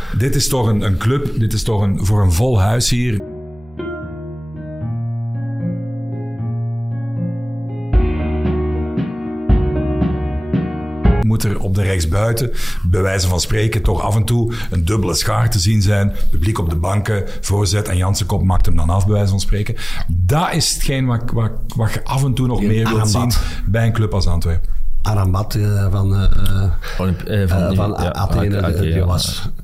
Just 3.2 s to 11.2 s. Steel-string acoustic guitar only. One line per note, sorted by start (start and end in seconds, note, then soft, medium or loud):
3.20 4.01 D#3 soft
3.26 4.81 D#2 medium
3.77 4.55 D#4 soft
4.02 4.81 D#3 soft
4.56 4.78 D#4 medium
4.81 6.37 A#2 medium
5.34 6.35 C#4 soft
5.60 6.35 F3 soft
6.12 6.35 G#4 medium
6.38 7.94 A#2 medium
6.91 7.91 C#4 soft
7.16 7.91 F3 soft
7.69 7.91 G#4 soft
7.94 9.49 D#2 medium
7.94 8.45 F#4 medium
8.21 9.78 A#3 soft
8.46 8.97 F#4 soft
8.72 9.24 D#4 medium
8.99 9.47 F#4 soft
9.25 9.47 D#4 soft
9.51 11.06 D#2 medium
9.51 10.03 F#4 medium
9.78 11.04 A#3 medium
10.04 10.55 F#4 medium
10.30 10.79 D#4 medium
10.56 11.04 F#4 medium
10.80 11.03 D#4 medium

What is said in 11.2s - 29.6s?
moet er op de rechtsbuiten, bij wijze van spreken, toch af en toe een dubbele schaar te zien zijn. Publiek op de banken, voorzet en Jansen Kop maakt hem dan af, bij wijze van spreken. Dat is hetgeen wat, wat, wat je af en toe nog Een meer wilt zien bij een club als Antwerpen. Arambat eh, van, eh, Olymp- eh, van, van ja, Athene, die was